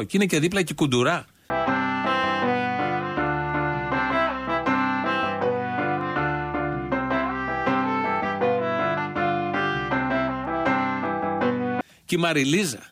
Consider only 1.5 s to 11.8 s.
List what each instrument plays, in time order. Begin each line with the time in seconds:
Already playing: fingered electric bass C2, grand piano E3
1.50 grand piano E4 G4, trombone E4
1.66 fingered electric bass G2, grand piano C3 C4 C5, trombone D4
2.04 grand piano E3 E4 G4, trombone C4
2.22 fingered electric bass G2, grand piano E3 E4 G4
2.42 grand piano B2 B3 B4, trombone B3
2.79 grand piano D3 D4 F4
3.00 trombone C4
3.16 fingered electric bass D2, grand piano D3 D4 F4, trombone D4
3.54 grand piano D3 D4 F4
3.72 fingered electric bass C2
3.91 grand piano C3 C4 C5, trombone D4
4.10 grand piano C3 C4 C5, trombone E4
4.31 trombone C4
4.47 grand piano E3 E4 G4, trombone E4
4.66 fingered electric bass G2, grand piano C3 C4 C5, trombone D4
5.04 grand piano E3 E4 G4, trombone C4
5.22 fingered electric bass G2, grand piano E3 E4 G4
5.34 trombone C4
5.41 grand piano B2 B3 B4, trombone B3
5.78 grand piano D3 D4 F4
5.99 trombone C4
6.16 fingered electric bass D2, grand piano D3 D4 F4, trombone D4
6.54 grand piano D3 D4 F4
6.72 fingered electric bass C2
6.91 grand piano C3 C4 C5
7.10 grand piano C3 C4 C5, trombone E4
7.30 trombone G4
7.47 grand piano E3 E4 G4
7.66 fingered electric bass G2, grand piano C3 C4 C5
7.85 trombone A4
8.04 grand piano E3 E4 G4
8.22 fingered electric bass G2, grand piano E3 E4 G4, trombone G4
8.41 grand piano B2 B3 B4, trombone F4
8.60 trombone E4
8.79 grand piano D3 D4 F4
8.97 trombone D4
9.16 fingered electric bass G2, grand piano D3 D4 F4, trombone F4
9.53 grand piano D3 D4 F4, trombone G4
9.72 fingered electric bass C2
9.91 grand piano C3 C4 C5, trombone D4
10.10 grand piano C3 C4 C5, trombone E4
10.29 trombone C4
10.47 grand piano E3 E4 G4, trombone E4
10.65 fingered electric bass G2, grand piano C3 C4 C5, trombone D4
11.03 grand piano E3 E4 G4
11.22 fingered electric bass G2, grand piano E3 E4 G4
11.41 grand piano B2 B3 B4, trombone C4
11.60 trombone B3